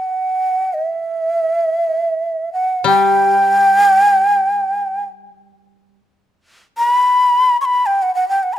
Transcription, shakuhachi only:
Already playing: F#5
0.74 D#5
0.85 E5
2.53 F#5
2.87 G5
6.78 B5
7.61 B5 C#6
7.86 G5
8.02 F#5
8.15 F#5
8.29 G5
8.43 F#5
8.53 B5

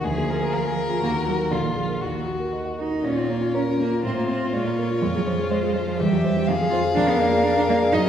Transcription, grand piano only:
0.04 D2
0.17 A#3
0.29 G#4
0.41 A#4
0.53 F5
0.65 G#5
0.77 A#4
0.90 F4
1.02 D#2
1.14 A#3
1.27 F#4
1.39 A#4
1.51 A#1
1.63 A#3
1.76 G#4
1.89 A#4
2.01 D#2
2.14 A#3
2.27 F#4
2.40 A#4
2.53 D#5
2.65 F#5
2.78 A#4
2.91 D#4
3.03 A#2
3.15 F4
3.28 C#4
3.41 F4
3.54 C#5
3.66 F4
3.79 C#4
3.91 F4
4.04 A2
4.16 F4
4.27 C4
4.40 F4
4.53 A#2
4.65 F4
4.78 A#4
4.91 F4
5.02 F2
5.15 G#4
5.27 C5
5.39 G#4
5.51 C5
5.64 G#4
5.76 C5
5.88 G#4
6.00 E2
6.13 G4
6.24 C5
6.37 G4
6.49 F2
6.61 G#4
6.73 C5
6.85 G#4
6.97 F2
7.09 G#4
7.21 D5
7.33 G#4
7.46 A#4
7.57 G#4
7.71 D5
7.82 G#4
7.94 F#2

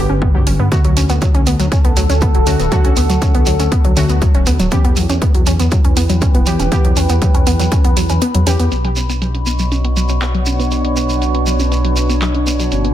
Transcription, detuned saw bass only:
0.10 G1
0.35 G2
0.47 G1
0.60 G2
0.85 D2
0.97 D2
1.10 D2
1.35 D2
1.47 D2
1.60 D2
1.85 D2
1.97 D2
2.10 D2
2.35 D1
2.47 D2
2.60 D1
2.85 D2
2.97 D2
3.10 D2
3.35 D2
3.47 D2
3.60 D2
3.85 D2
3.97 D2
4.10 D2
4.35 D1
4.47 D2
4.60 D1
4.85 E2
4.97 E2
5.10 E2
5.35 E2
5.47 E2
5.60 E2
5.85 E2
5.97 E2
6.10 E2
6.35 E1
6.47 E2
6.60 E1
6.85 E2
6.97 E2
7.10 E2
7.35 E2
7.47 E2
7.60 E2
7.85 E2
7.97 E2
8.10 E2
8.35 E2
8.47 E2
8.60 E2
8.72 B1
12.72 G1

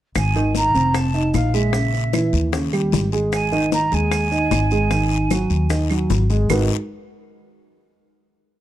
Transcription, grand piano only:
0.36 D#3 D#4
0.75 C4 C5
1.14 D#4 D#5
1.54 G#3 G#4
1.73 C#3 C#4
2.14 E3 E4
2.53 C#3 C#4
2.73 G3 G4
3.13 G#3 G#4
3.52 D#3 D#4
3.92 G#3 G#4
4.31 D#4 D#5
4.72 G#3 G#4
4.91 D#3 D#4
5.31 F#3 F#4
5.70 D#3 D#4
5.91 F#3 F#4
6.30 G#3 G#4
6.50 G#3 D#4 F#4 G#4 A#4 B4

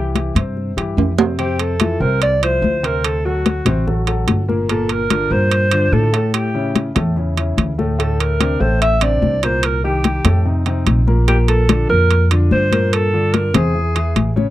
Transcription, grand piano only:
Already playing: E3 E4 G4
0.16 E3 E4 G4
0.36 C3 C4 C5
0.77 E3 E4 G4
1.18 C3 C4 C5
1.38 C3 C4 C5
1.80 E3 E4 F4
2.00 C3 C4 C5
2.42 F3 E4 F4
2.83 C3 C4 C5
3.25 F#3 F#4 A4
3.67 C3 C4 C5
3.87 F#3 F#4 A4
4.07 F#3 F#4 A4
4.48 A#2 A#3 A#4
4.69 A#2 A#3 A#4
5.11 D3 D4 F4
5.31 A#2 A#3 A#4
5.72 D3 D4 F4
6.13 A2 A3 A4
6.54 C#3 C#4 E4
6.95 A2 A3 A4
7.16 C#3 C#4 E4
7.37 C#3 C#4 E4
7.79 A2 A3 A4
7.99 A2 A3 A4
8.40 C3 C4 D4
8.60 A2 A3 A4
9.01 C3 C4 D4
9.43 A#2 A#3 A#4
9.84 D#3 D#4 G4
10.25 A2 A3 A4
10.45 C3 C4 D#4
10.66 C3 C4 D#4
11.07 A#2 A#3 A#4
11.28 A#2 A#3 A#4
11.69 D3 D4 F4
11.90 A#2 A#3 A#4
12.31 D3 D4 F4
12.72 A#2 A#3 A#4
13.14 D3 D4 F4
13.54 C3 C4 C5
13.75 E3 E4 G#4
13.95 E3 E4 G#4
14.36 C#3 C#4 C#5

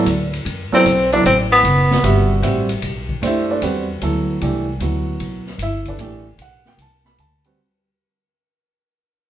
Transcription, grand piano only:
0.72 F#3 B3 E4 A4 D5
1.13 F#3 B3 E4 A4 D5
2.04 C3 G3 F#4 B4 E5
2.43 G3 C4 F#4 B4 E5
3.22 A3 D4 G4 C5
3.27 E4 E5
3.50 D4 A4 B4 D5
3.63 G3 C4 F#4 B4
4.02 F#3 B3 E4 A4
4.42 E3 A3 D4 G4
4.81 F#3 B3 E4 F#4
5.62 E4 E5
5.88 D4 A4 B4 D5
6.00 E3 A3 D4 G4
6.42 F#5
6.68 G5
6.82 A5
7.06 B5
7.20 A5
7.45 G3 C4 F#4 B4

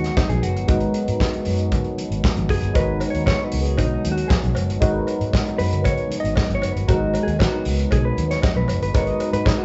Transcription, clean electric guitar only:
Already playing: F#4
0.17 D#4
0.29 G#4
0.43 F#4
2.50 G#4
2.76 B4
3.10 C#5
3.26 C#5
3.44 B4
3.61 G#4
3.78 D#4
4.12 F#4
4.28 G#4
5.58 B4
5.85 C#5
6.20 D#5
6.37 D#5
6.55 C#5
6.72 B4
6.89 F#4
7.23 G#4
7.40 F#4
7.92 G#4
8.05 B4
8.31 C#5
8.43 D#5
8.57 B4
8.83 B4
8.95 C#5
9.07 D#5
9.33 B4
9.46 G#4
9.58 F#4

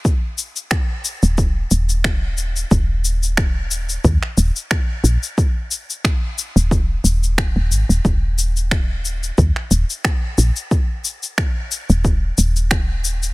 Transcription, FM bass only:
1.23 D#1
1.71 D#1
2.71 D#1
4.04 D#2
4.38 D#1
5.04 A#1
6.56 D#1
7.04 D#1
7.56 D#1
7.71 G#1
7.89 D#1
8.05 D#1
9.38 D#2
9.71 D#1
10.38 A#1
11.90 D#1
12.38 D#1

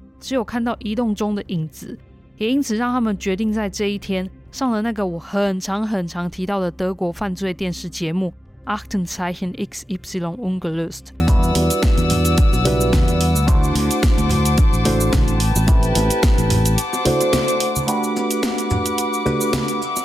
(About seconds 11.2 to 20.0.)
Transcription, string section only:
Already playing: D5 F#5 E6
13.49 C5 A5 D6
15.41 B4 G5
16.78 C5 F#5 D6
17.88 B4 F#5 D6
19.81 G3 E5 F#5

